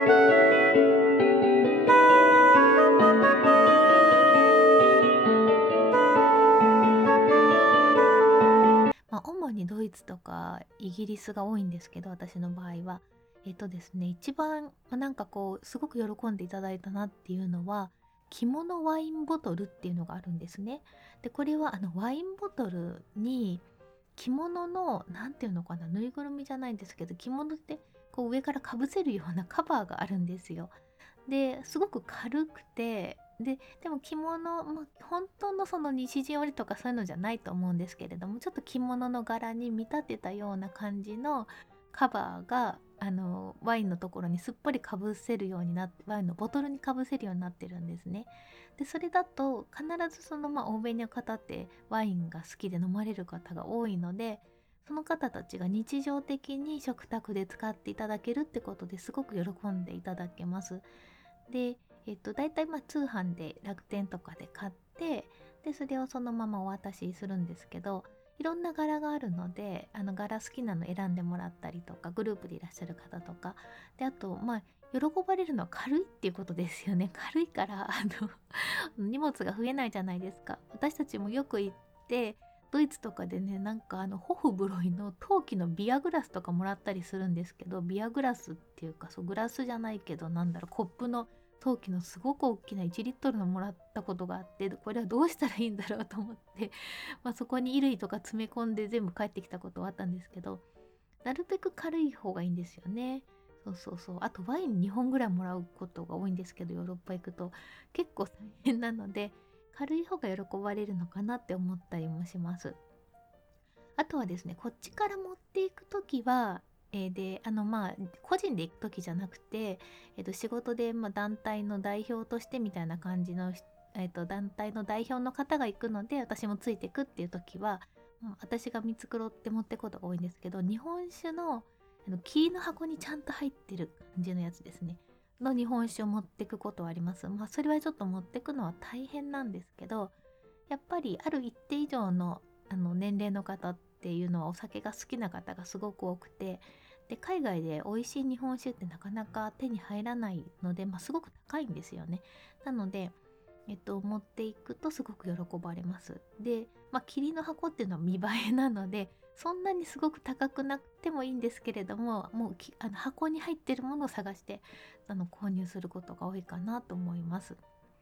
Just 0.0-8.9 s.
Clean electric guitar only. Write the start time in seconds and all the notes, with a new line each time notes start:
0.06 C#4 A4
0.29 E4 C#5
0.51 E4 B4
0.75 C#4 A4
1.20 B3 G4
1.42 B3 G4
1.65 D#4 B4
1.87 D#4 B4
2.10 E4 C#5
2.32 D#4 B4
2.54 C#4 A4
2.99 A3 F#4
3.22 B3 F#4
3.44 C#4 A4
3.67 D#4 B4
3.89 E4 C#5
4.11 D#4 B4
4.34 C#4 A4
4.80 B3 G4
5.02 B3 F#4
5.25 A3 F#4
5.48 D4 A4
5.70 E4 C#5
5.93 D4 B4
6.15 C#4 A4
6.61 A3 F#4
6.83 A3 F#4
7.05 C#4 A4
7.28 D4 A4
7.51 E4 C#5
7.73 D4 B4
7.95 C#4 A4
8.41 A3 F#4
8.63 A3 F#4
8.86 C#4 A4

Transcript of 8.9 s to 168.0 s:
まあ、主にドイツとかイギリスが多いんですけど私の場合は。えっとですね一番、なんかこうすごく喜んでいただいたなっていうのは着物ワインボトルっていうのがあるんですね。でこれはあのワインボトルに着物の何て言うのかなぬいぐるみじゃないんですけど着物ってこう上からかぶせるようなカバーがあるんですよ。ですごく軽くてででも着物、まあ、本当のその西陣織とかそういうのじゃないと思うんですけれどもちょっと着物の柄に見立てたような感じのカバーがあのワインのところにすっぽりかぶせるようになってワインのボトルにかぶせるようになってるんですね。でそれだと必ずそのまあ欧米の方ってワインが好きで飲まれる方が多いのでその方たちが日常的に食卓で使っていただけるってことですごく喜んでいただけます。でえっと、大体まあ通販で楽天とかで買ってでそれをそのままお渡しするんですけどいろんな柄があるのであの柄好きなの選んでもらったりとかグループでいらっしゃる方とかであとまあ喜ばれるのは軽いっていうことですよね。軽いからあの荷物が増えないじゃないですか。私たちもよく行ってドイツとかでねなんかあのホフブロイの陶器のビアグラスとかもらったりするんですけどビアグラスっていうかそうグラスじゃないけどなんだろうコップの 陶器のすごく大きな1リットルのもらったことがあってこれはどうしたらいいんだろうと思って、まあ、そこに衣類とか詰め込んで全部帰ってきたことはあったんですけどなるべく軽い方がいいんですよね。そうそうそうあとワイン2本ぐらいもらうことが多いんですけどヨーロッパ行くと 結構大変なので軽い方が喜ばれるのかなって思ったりもします。あとはですねこっちから持っていく時はえー、であのまあ個人で行く時じゃなくて、えー、と仕事で、まあ、団体の代表としてみたいな感じの、えー、と団体の代表の方が行くので私もついてくっていう時は、私が見繕って持ってくことが多いんですけど日本酒のあの木の箱にちゃんと入ってる感じのやつですねの日本酒を持ってくことはあります。まあそれはちょっと持ってくのは大変なんですけどやっぱりある一定以上のあの年齢の方ってていうのはお酒が好きな方がすごく多くてで海外で美味しい日本酒ってなかなか手に入らないので、まあ、すごく高いんですよね。なので、えっと、持っていくとすごく喜ばれます。で、まあ、霧の箱っていうのは見栄えなのでそんなにすごく高くなくてもいいんですけれどももうあの箱に入ってるものを探してあの購入することが多いかなと思います。